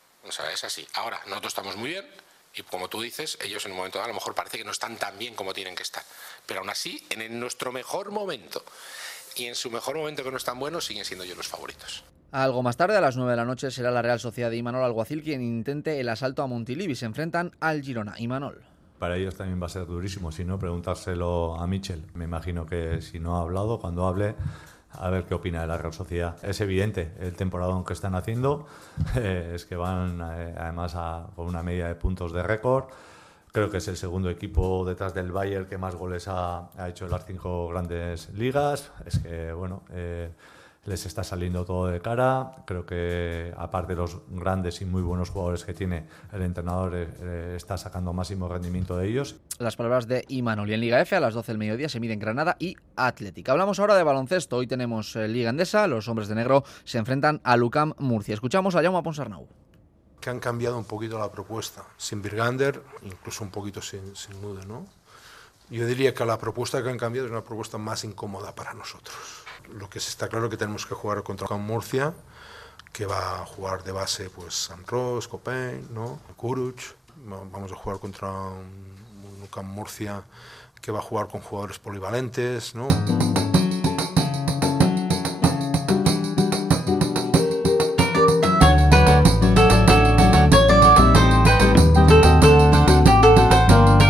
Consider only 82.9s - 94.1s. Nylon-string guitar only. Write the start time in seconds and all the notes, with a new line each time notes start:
82.90 G#2
83.08 F3 B3 D4
83.35 C#4 E4 A4
83.54 F#3
83.85 C#4 E4 A4
84.17 C#3 C#4 E4 A4
84.62 C#4 E4 A4
84.80 F#3
85.10 C#4 E4 A4
85.42 C#3 C#4 E4 A4
85.88 G3 D4 F#4
86.05 E3
86.36 G3 D4 F#4
86.71 B2
86.87 G3 D4 F#4
87.33 A3 C#4 G4 A#4
87.64 C#4 G4 A#4
87.98 E3
88.14 C#4 G4 A#4
88.43 F#3 C#4 E4
88.62 D3
88.92 F#3 C#4 E4
89.25 A2
89.41 F#3 C#4 E4
89.70 F#3 C#4 E4
89.89 D3
90.20 F#3 C#4 E4
90.52 A2
90.68 F#3 C#4 E4
90.97 G3 C4 D#4
91.15 A2
91.60 G3 C4 D#4
91.78 A2
91.95 G3 C4 D#4
92.24 A3 C4 F#4
92.42 D3
92.86 A3 C4 F#4
93.05 A2
93.36 A3 C4 F#4
93.69 G2 F3 A#3 D4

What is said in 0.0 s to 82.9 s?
O sea, es así. Ahora, nosotros estamos muy bien y como tú dices, ellos en un momento dado a lo mejor parece que no están tan bien como tienen que estar. Pero aún así, en nuestro mejor momento y en su mejor momento que no están buenos, siguen siendo ellos los favoritos. Algo más tarde, a las 9 de la noche, será la Real Sociedad de Imanol Alguacil quien intente el asalto a Montilivi. Se enfrentan al Girona. Imanol. para ellos también va a ser durísimo. Si no, preguntárselo a Michel. Me imagino que si no ha hablado, cuando hable, a ver qué opina de la Real Sociedad. Es evidente el temporadón que están haciendo, eh, es que van eh, además a, con una media de puntos de récord. Creo que es el segundo equipo detrás del Bayern que más goles ha, hecho en las cinco grandes ligas. Es que, bueno, eh, les está saliendo todo de cara. Creo que, aparte de los grandes y muy buenos jugadores que tiene, el entrenador eh, está sacando máximo rendimiento de ellos. Las palabras de Imanol. Y en Liga F, a las 12 del mediodía, se miden Granada y Atlética. Hablamos ahora de baloncesto. Hoy tenemos eh, Liga Endesa. Los hombres de negro se enfrentan a Lucam Murcia. Escuchamos a Jaume Ponsarnau que han cambiado un poquito la propuesta, sin Birgander, incluso un poquito sin, sin Nude, ¿no? Yo diría que la propuesta que han cambiado es una propuesta más incómoda para nosotros. Lo que está claro que tenemos que jugar contra Can Murcia, que va a jugar de base pues San Ross, Copain, ¿no? Kuruch. Vamos a jugar contra un, un Murcia que va a jugar con jugadores polivalentes, ¿no?